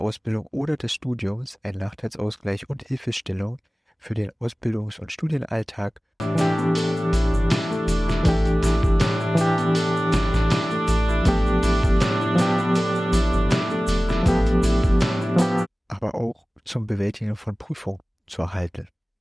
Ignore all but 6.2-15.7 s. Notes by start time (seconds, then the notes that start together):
Already playing: A2 E3 D4 G4
6.20 E4, shaker
6.35 E3 D4, snare, open hi-hat, shaker
6.41 G4
6.58 B3, shaker
6.75 A4, open hi-hat, shaker
6.96 shaker
7.13 A1 E4, open hi-hat, shaker
7.33 G1, shaker
7.50 E4, snare, open hi-hat, shaker
7.71 A3, shaker
7.87 E1, open hi-hat, shaker
8.08 E4, snare, shaker
8.23 A1 E3 A3 D4, kick, open hi-hat, shaker
8.28 G4
8.45 closed hi-hat, shaker
8.62 A1 E4, snare, open hi-hat, shaker
8.83 G1, kick, shaker
9.00 A2, snare, open hi-hat, shaker
9.20 E4, shaker
9.35 E3 D4, open hi-hat, shaker
9.41 G4
9.58 B3, closed hi-hat, shaker
9.75 A4, open hi-hat, shaker
9.97 shaker
10.12 G1 E4, snare, open hi-hat, shaker
10.33 A1, snare, shaker
10.50 E4, snare, open hi-hat, shaker
10.71 A3, shaker
10.88 A1, open hi-hat, shaker
11.09 E4, shaker
11.23 A1 F3 A3 B3, kick, open hi-hat, shaker
11.28 G4
11.46 shaker
11.63 A1 E4, open hi-hat, shaker
11.83 G1, kick, shaker
12.00 A2, snare, open hi-hat, shaker
12.21 E4, shaker
12.36 F3 B3, snare, open hi-hat, shaker
12.41 G4
12.59 B3, shaker
12.75 A4, open hi-hat, shaker
12.95 shaker
13.12 A1 E4, open hi-hat, shaker
13.33 G1, shaker
13.50 E4, snare, open hi-hat, shaker
13.70 A3, shaker
13.87 E1, open hi-hat, shaker
14.09 E4, snare, shaker
14.23 A1 F3 A3 B3, kick, open hi-hat, shaker
14.28 G4
14.46 closed hi-hat, shaker
14.62 A1 E4, open hi-hat, shaker
14.84 G1, kick, shaker
15.00 A2, snare, open hi-hat, shaker
15.21 E4, shaker
15.36 F3 B3, open hi-hat, shaker
15.42 G4
15.58 B3, shaker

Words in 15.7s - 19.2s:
aber auch zum Bewältigen von Prüfungen zu erhalten.